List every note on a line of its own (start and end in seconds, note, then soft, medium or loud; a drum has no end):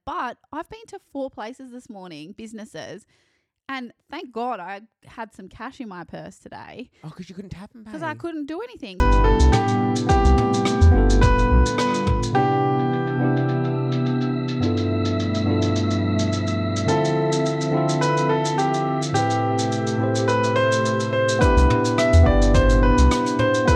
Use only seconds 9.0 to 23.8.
9.00 9.33 G1 medium
9.00 11.20 C3 medium
9.00 11.20 G3 medium
9.00 10.07 B3 loud
9.00 10.08 B3 medium
9.00 10.11 D4 medium
9.00 10.11 E4 medium
9.00 11.20 E4 medium
9.00 10.12 G4 loud
9.00 9.25 B4 loud
9.12 shaker soft
9.24 9.54 A4 medium
9.39 9.49 C2 medium
9.39 shaker medium
9.52 9.93 G4 medium
9.52 cross-stick medium
9.52 mid tom medium
9.52 shaker medium
9.68 shaker soft
9.96 shaker medium
10.07 11.22 A3 medium
10.07 10.90 B3 medium
10.07 10.91 C4 medium
10.07 11.26 G4 loud
10.07 kick loud
10.07 shaker medium
10.11 10.92 E4 medium
10.11 10.93 G4 medium
10.24 10.34 C2 loud
10.24 shaker soft
10.38 mid tom medium
10.54 shaker medium
10.65 cross-stick medium
10.65 shaker medium
10.81 10.91 E2 loud
10.81 shaker soft
10.92 11.22 G1 medium
10.92 12.31 B3 medium
10.92 12.32 D4 medium
10.92 12.33 F4 medium
10.98 12.34 A4 medium
11.10 shaker medium
11.21 11.44 F1 medium
11.21 12.35 D3 medium
11.21 12.35 G3 medium
11.21 12.35 B3 medium
11.21 12.35 F4 medium
11.21 11.77 B4 loud
11.21 kick loud
11.21 mid tom medium
11.21 shaker medium
11.39 shaker soft
11.51 11.62 B1 medium
11.66 shaker medium
11.78 12.19 B4 medium
11.78 cross-stick medium
11.78 shaker medium
11.94 shaker medium
12.07 kick medium
12.07 mid tom medium
12.23 shaker medium
12.33 13.16 C3 medium
12.33 14.60 C3 medium
12.33 14.60 E3 medium
12.33 13.17 B3 medium
12.33 14.60 B3 medium
12.33 13.18 D4 medium
12.33 14.60 D4 medium
12.33 14.30 G4 loud
12.33 21.43 E5 medium
12.33 21.43 E6 medium
12.33 shaker medium
12.38 13.18 E4 medium
12.38 13.19 G4 medium
12.51 shaker soft
12.79 shaker medium
12.93 shaker medium
13.07 shaker soft
13.18 14.58 C3 medium
13.18 14.59 B3 medium
13.18 14.59 D4 medium
13.23 14.60 E4 medium
13.23 14.61 G4 medium
13.36 shaker medium
13.49 shaker medium
13.64 shaker soft
13.92 shaker medium
14.06 shaker medium
14.21 shaker soft
14.48 shaker medium
14.60 15.43 G2 medium
14.60 16.86 B2 medium
14.60 19.11 F3 medium
14.60 16.87 G3 medium
14.60 16.86 A3 medium
14.60 15.43 B3 medium
14.60 15.44 D4 medium
14.60 15.45 E4 medium
14.60 19.11 E5 medium
14.60 shaker medium
14.65 15.45 F4 medium
14.65 15.46 A4 medium
14.77 shaker soft
15.05 shaker medium
15.20 shaker medium
15.35 shaker soft
15.44 16.84 G2 medium
15.44 16.85 B3 medium
15.44 16.85 D4 medium
15.44 16.86 E4 medium
15.49 16.87 F4 medium
15.49 16.87 A4 medium
15.62 shaker medium
15.76 shaker medium
15.91 shaker soft
16.19 shaker medium
16.33 shaker medium
16.47 shaker soft
16.76 shaker medium
16.86 17.69 D3 medium
16.86 19.13 D3 medium
16.86 17.70 C4 medium
16.86 19.13 C4 medium
16.86 17.71 E4 medium
16.86 18.05 A4 medium
16.86 shaker medium
16.91 17.72 F4 medium
16.91 17.72 A4 loud
17.05 shaker soft
17.32 shaker medium
17.46 shaker medium
17.61 shaker soft
17.71 19.11 D3 medium
17.71 19.11 C4 medium
17.71 19.12 E4 medium
17.76 19.13 F4 medium
17.76 19.14 A4 medium
17.89 shaker medium
18.01 18.31 B4 medium
18.01 shaker medium
18.17 shaker soft
18.29 18.56 A4 medium
18.45 shaker medium
18.58 18.99 G4 medium
18.58 shaker medium
18.74 shaker soft
19.02 shaker medium
19.12 19.96 A2 medium
19.12 21.40 C3 medium
19.12 21.40 A3 medium
19.12 19.96 C4 medium
19.12 19.97 E4 medium
19.12 20.24 G4 medium
19.12 21.40 G4 medium
19.12 21.40 A4 medium
19.12 shaker medium
19.17 19.98 G4 medium
19.17 19.99 B4 medium
19.30 shaker soft
19.59 shaker medium
19.72 shaker medium
19.87 shaker soft
19.97 21.37 A2 medium
19.97 21.38 C4 medium
19.97 21.39 E4 medium
20.02 21.39 G4 medium
20.02 21.40 C5 medium
20.15 shaker medium
20.28 20.57 B4 medium
20.28 shaker medium
20.44 shaker soft
20.56 21.09 C5 loud
20.72 shaker medium
20.85 shaker medium
21.00 shaker soft
21.13 21.39 C5 medium
21.29 shaker medium
21.39 23.66 C3 medium
21.39 22.22 B3 loud
21.39 23.76 B3 medium
21.39 22.23 D4 medium
21.39 23.66 D4 loud
21.39 22.00 B4 loud
21.39 kick loud
21.39 closed hi-hat medium
21.39 shaker medium
21.43 22.24 E4 medium
21.43 22.25 G4 loud
21.56 21.66 C2 loud
21.56 closed hi-hat medium
21.56 shaker soft
21.70 mid tom medium
21.85 closed hi-hat medium
21.85 shaker medium
21.98 22.24 E5 medium
21.98 cross-stick medium
21.98 closed hi-hat medium
21.98 shaker medium
22.13 22.23 E2 medium
22.13 closed hi-hat medium
22.13 shaker medium
22.23 22.92 G1 medium
22.23 23.63 B3 medium
22.23 23.64 D4 medium
22.23 22.56 D5 medium
22.23 kick medium
22.27 23.65 E4 medium
22.27 23.66 G4 loud
22.42 shaker medium
22.54 22.84 C5 medium
22.54 kick loud
22.54 closed hi-hat medium
22.54 mid tom medium
22.54 shaker medium
22.69 closed hi-hat medium
22.69 shaker medium
22.83 23.41 B4 medium
22.98 23.08 C2 medium
22.98 closed hi-hat soft
22.98 shaker medium
23.11 cross-stick loud
23.11 closed hi-hat medium
23.11 shaker medium
23.26 closed hi-hat medium
23.26 shaker soft
23.39 23.66 C5 medium
23.39 mid tom medium
23.54 shaker medium
23.65 23.76 A3 medium
23.65 23.76 B3 medium
23.65 23.76 E4 medium
23.65 23.76 B4 loud
23.65 kick loud
23.65 closed hi-hat medium
23.65 shaker medium
23.69 23.76 F4 medium
23.69 23.76 A4 medium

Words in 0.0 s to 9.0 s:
But I've been to four places this morning, businesses, and thank God I had some cash in my purse today oh because you couldn't tap them because I couldn't do anything.